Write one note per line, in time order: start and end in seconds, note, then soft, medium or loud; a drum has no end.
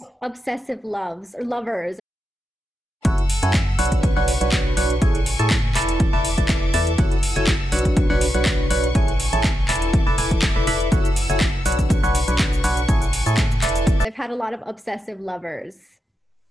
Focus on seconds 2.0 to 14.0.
3.05 3.40 F#1 loud
3.05 3.22 E4 medium
3.05 4.43 E4 medium
3.05 3.22 F#4 medium
3.05 3.22 A4 medium
3.05 4.02 A4 medium
3.05 3.22 C#5 medium
3.05 4.02 F#5 medium
3.05 3.22 F#5 medium
3.05 4.02 E6 medium
3.05 kick loud
3.05 closed hi-hat medium
3.18 closed hi-hat soft
3.30 open hi-hat loud
3.42 3.76 F#2 medium
3.42 3.59 E4 medium
3.42 3.59 F#4 medium
3.42 4.43 A4 medium
3.42 3.59 A4 medium
3.42 3.59 C#5 medium
3.42 3.59 G#5 medium
3.42 closed hi-hat medium
3.47 5.42 F#5 medium
3.47 6.00 C#6 medium
3.54 kick loud
3.54 clap loud
3.54 closed hi-hat medium
3.79 4.14 B1 loud
3.79 4.13 D4 medium
3.79 4.13 F#4 medium
3.79 4.13 B4 medium
3.79 4.13 C#5 medium
3.79 4.13 F#5 loud
3.79 open hi-hat loud
3.85 closed hi-hat medium
3.92 kick medium
3.92 closed hi-hat medium
4.03 5.01 D4 medium
4.03 5.02 D4 medium
4.03 5.01 B4 medium
4.03 5.01 C#6 medium
4.03 kick loud
4.03 closed hi-hat medium
4.16 4.38 B1 medium
4.16 4.33 D4 medium
4.16 4.33 F#4 medium
4.16 4.33 B4 medium
4.16 4.33 C#5 medium
4.16 4.33 F#5 loud
4.28 open hi-hat loud
4.41 4.75 B1 loud
4.41 4.74 D4 medium
4.41 4.74 F#4 medium
4.41 4.74 B4 medium
4.41 4.74 C#5 medium
4.41 4.74 F#5 medium
4.41 closed hi-hat medium
4.48 5.42 B4 medium
4.48 clap loud
4.52 kick loud
4.52 closed hi-hat medium
4.77 4.99 B1 loud
4.77 4.95 D4 medium
4.77 4.95 F#4 medium
4.77 4.95 B4 medium
4.77 4.95 C#5 medium
4.77 4.95 F#5 loud
4.77 open hi-hat loud
4.90 closed hi-hat medium
5.02 5.37 A1 loud
5.02 5.19 E4 medium
5.02 8.37 E4 medium
5.02 5.19 G#4 medium
5.02 5.19 A4 medium
5.02 7.94 A4 medium
5.02 5.19 C#5 medium
5.02 5.19 G#5 medium
5.02 5.99 G#5 medium
5.02 5.99 C#6 medium
5.02 kick loud
5.02 closed hi-hat medium
5.15 closed hi-hat soft
5.26 6.40 A4 medium
5.26 open hi-hat loud
5.39 5.73 A2 medium
5.39 5.56 E4 medium
5.39 5.56 G#4 medium
5.39 5.56 A4 medium
5.39 5.56 C#5 medium
5.39 5.56 A5 medium
5.39 closed hi-hat medium
5.50 kick loud
5.50 clap loud
5.50 closed hi-hat medium
5.75 6.11 E1 medium
5.75 6.10 E4 medium
5.75 6.10 A4 medium
5.75 6.10 B4 medium
5.75 6.10 D5 medium
5.75 6.10 A5 loud
5.75 clap medium
5.75 open hi-hat loud
5.82 closed hi-hat medium
5.89 closed hi-hat medium
6.00 6.97 E5 medium
6.00 6.97 D6 medium
6.00 kick loud
6.00 closed hi-hat medium
6.13 6.35 E1 medium
6.13 6.30 E4 medium
6.13 6.30 A4 medium
6.13 6.30 B4 medium
6.13 6.30 D5 medium
6.13 6.30 A5 loud
6.25 open hi-hat loud
6.38 6.71 E1 loud
6.38 6.71 E4 medium
6.38 6.71 A4 medium
6.38 6.71 B4 medium
6.38 6.71 D5 medium
6.38 6.71 A5 medium
6.38 kick medium
6.38 closed hi-hat medium
6.44 7.38 B4 medium
6.44 7.38 A5 medium
6.49 kick loud
6.49 clap loud
6.49 closed hi-hat medium
6.74 6.96 E2 medium
6.74 6.91 E4 medium
6.74 6.91 A4 medium
6.74 6.91 B4 medium
6.74 6.91 D5 medium
6.74 6.91 A5 loud
6.74 open hi-hat loud
6.87 closed hi-hat medium
6.98 7.33 F#1 loud
6.98 7.16 E4 medium
6.98 7.16 F#4 medium
6.98 7.16 A4 medium
6.98 7.16 C#5 medium
6.98 7.96 F#5 medium
6.98 7.16 F#5 medium
6.98 7.96 E6 medium
6.98 kick loud
6.98 closed hi-hat medium
7.11 closed hi-hat soft
7.23 8.37 A4 medium
7.23 open hi-hat loud
7.36 7.70 F#1 medium
7.36 7.53 E4 medium
7.36 7.53 F#4 medium
7.36 7.53 A4 medium
7.36 7.53 C#5 medium
7.36 7.53 G#5 medium
7.36 closed hi-hat medium
7.43 9.35 F#5 medium
7.43 9.93 C#6 medium
7.47 kick loud
7.47 clap loud
7.47 closed hi-hat medium
7.72 8.07 B1 medium
7.72 8.07 D4 medium
7.72 8.07 F#4 medium
7.72 8.07 B4 medium
7.72 8.07 C#5 medium
7.72 8.07 F#5 loud
7.72 open hi-hat loud
7.79 closed hi-hat medium
7.85 kick medium
7.85 closed hi-hat medium
7.97 8.94 D4 medium
7.97 8.95 D4 medium
7.97 8.94 B4 medium
7.97 9.91 C#6 medium
7.97 kick loud
7.97 closed hi-hat medium
8.10 8.32 B1 loud
8.10 8.26 D4 loud
8.10 8.26 F#4 medium
8.10 8.26 B4 medium
8.10 8.26 C#5 medium
8.10 8.26 F#5 loud
8.21 open hi-hat loud
8.34 8.68 B1 medium
8.34 8.68 D4 medium
8.34 8.68 F#4 medium
8.34 8.68 B4 medium
8.34 8.68 C#5 medium
8.34 8.68 F#5 medium
8.34 closed hi-hat soft
8.41 9.35 B4 medium
8.45 kick loud
8.45 clap loud
8.45 closed hi-hat medium
8.70 8.93 B1 loud
8.70 8.88 D4 medium
8.70 8.88 F#4 medium
8.70 8.88 B4 medium
8.70 8.88 C#5 medium
8.70 8.88 F#5 loud
8.70 open hi-hat loud
8.84 closed hi-hat soft
8.95 9.30 A1 loud
8.95 12.30 E4 medium
8.95 9.13 E4 medium
8.95 9.13 G#4 medium
8.95 11.87 A4 medium
8.95 9.13 A4 medium
8.95 9.13 C#5 medium
8.95 9.92 G#5 medium
8.95 9.13 G#5 medium
8.95 kick loud
8.95 closed hi-hat medium
9.08 closed hi-hat soft
9.20 open hi-hat loud
9.29 9.67 A1 medium
9.29 9.49 E4 medium
9.29 9.49 G#4 medium
9.29 10.33 A4 medium
9.29 9.49 A4 medium
9.29 9.49 C#5 medium
9.29 9.49 A5 medium
9.29 closed hi-hat soft
9.44 kick loud
9.44 clap loud
9.44 closed hi-hat medium
9.68 10.04 E1 medium
9.68 10.03 E4 medium
9.68 10.03 A4 medium
9.68 10.03 B4 medium
9.68 10.03 D5 medium
9.68 10.03 A5 loud
9.68 clap medium
9.68 open hi-hat loud
9.75 closed hi-hat medium
9.82 closed hi-hat soft
9.93 10.91 E5 medium
9.93 10.91 D6 medium
9.93 kick loud
9.93 closed hi-hat medium
10.07 10.16 E1 medium
10.07 10.16 E4 medium
10.07 10.16 A4 medium
10.07 10.16 B4 medium
10.07 10.16 D5 medium
10.07 10.16 A5 loud
10.17 10.53 E1 loud
10.17 10.45 E4 medium
10.17 10.45 A4 medium
10.17 11.32 B4 medium
10.17 10.45 B4 medium
10.17 10.45 D5 medium
10.17 10.45 G#5 medium
10.17 open hi-hat loud
10.31 kick medium
10.31 closed hi-hat soft
10.38 11.32 A5 medium
10.42 kick loud
10.42 clap loud
10.42 closed hi-hat medium
10.56 10.65 E1 loud
10.56 10.66 E4 medium
10.56 10.65 A4 medium
10.56 10.65 B4 medium
10.56 10.65 D5 medium
10.56 10.66 B5 medium
10.67 10.89 E1 medium
10.67 10.88 E4 loud
10.67 10.88 A4 medium
10.67 10.88 B4 medium
10.67 10.88 D5 medium
10.67 10.88 B5 loud
10.67 open hi-hat loud
10.80 closed hi-hat soft
10.92 11.27 F#1 loud
10.92 11.09 E4 medium
10.92 11.09 F#4 medium
10.92 11.09 A4 medium
10.92 11.09 C#5 medium
10.92 11.89 F#5 medium
10.92 11.09 F#5 medium
10.92 11.89 E6 medium
10.92 kick loud
10.92 closed hi-hat medium
10.92 cabasa soft
11.05 closed hi-hat soft
11.05 cabasa soft
11.16 open hi-hat loud
11.16 cabasa medium
11.26 11.63 F#1 medium
11.26 11.46 E4 medium
11.26 11.46 F#4 medium
11.26 11.46 A4 medium
11.26 11.46 C#5 medium
11.26 11.46 G#5 medium
11.26 13.87 C#6 medium
11.26 closed hi-hat medium
11.26 cabasa soft
11.36 12.30 A4 medium
11.36 13.29 F#5 medium
11.40 kick loud
11.40 clap loud
11.40 closed hi-hat medium
11.40 cabasa soft
11.66 12.01 B1 loud
11.66 12.00 D4 medium
11.66 12.00 F#4 medium
11.66 12.00 B4 medium
11.66 12.00 C#5 medium
11.66 12.00 F#5 loud
11.66 open hi-hat loud
11.66 cabasa medium
11.72 closed hi-hat medium
11.79 kick medium
11.79 closed hi-hat medium
11.79 cabasa soft
11.90 12.88 D4 medium
11.90 12.88 B4 medium
11.90 13.85 C#6 medium
11.90 kick loud
11.90 closed hi-hat medium
11.90 cabasa soft
12.03 12.25 B1 medium
12.03 12.20 D4 medium
12.03 12.20 F#4 medium
12.03 12.20 B4 medium
12.03 13.29 B4 medium
12.03 12.20 C#5 medium
12.03 12.20 F#5 loud
12.03 cabasa soft
12.15 open hi-hat loud
12.15 cabasa medium
12.28 12.62 B1 loud
12.28 12.61 D4 medium
12.28 12.61 F#4 medium
12.28 12.61 B4 medium
12.28 12.61 C#5 medium
12.28 12.61 F#5 medium
12.28 closed hi-hat soft
12.28 cabasa soft
12.39 kick loud
12.39 clap loud
12.39 closed hi-hat medium
12.39 cabasa soft
12.53 cabasa soft
12.64 12.86 B1 medium
12.64 12.81 D4 medium
12.64 12.81 F#4 medium
12.64 12.81 B4 medium
12.64 12.81 C#5 medium
12.64 12.81 F#5 loud
12.64 open hi-hat loud
12.64 cabasa medium
12.77 closed hi-hat soft
12.77 cabasa soft
12.88 13.24 A1 loud
12.88 13.06 E4 medium
12.88 14.05 E4 medium
12.88 13.06 G#4 medium
12.88 14.05 A4 medium
12.88 13.06 A4 medium
12.88 13.06 C#5 medium
12.88 13.86 G#5 medium
12.88 13.06 G#5 medium
12.88 kick loud
12.88 closed hi-hat medium
12.88 cabasa soft
12.96 14.05 A4 medium
13.02 closed hi-hat soft
13.02 cabasa soft
13.13 open hi-hat loud
13.13 cabasa medium
13.26 13.60 A2 medium
13.26 13.43 E4 medium
13.26 13.43 G#4 medium
13.26 13.43 A4 medium
13.26 13.43 C#5 medium
13.26 13.43 A5 medium
13.26 closed hi-hat medium
13.26 cabasa soft
13.37 kick loud
13.37 clap loud
13.37 closed hi-hat medium
13.37 cabasa soft
13.51 cabasa soft
13.62 13.97 E1 medium
13.62 13.97 E4 medium
13.62 13.97 A4 medium
13.62 13.97 B4 medium
13.62 13.97 D5 medium
13.62 13.97 A5 loud
13.62 clap medium
13.62 open hi-hat loud
13.62 cabasa medium
13.69 closed hi-hat medium
13.75 closed hi-hat medium
13.75 cabasa soft
13.87 14.05 E5 medium
13.87 14.05 D6 medium
13.87 kick loud
13.87 closed hi-hat medium
13.87 cabasa soft
14.00 14.05 E1 medium
14.00 14.05 E4 medium
14.00 14.05 A4 medium
14.00 14.05 B4 medium
14.00 14.05 D5 medium
14.00 14.05 A5 loud
14.00 cabasa soft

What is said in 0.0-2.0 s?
of obsessive loves or lovers.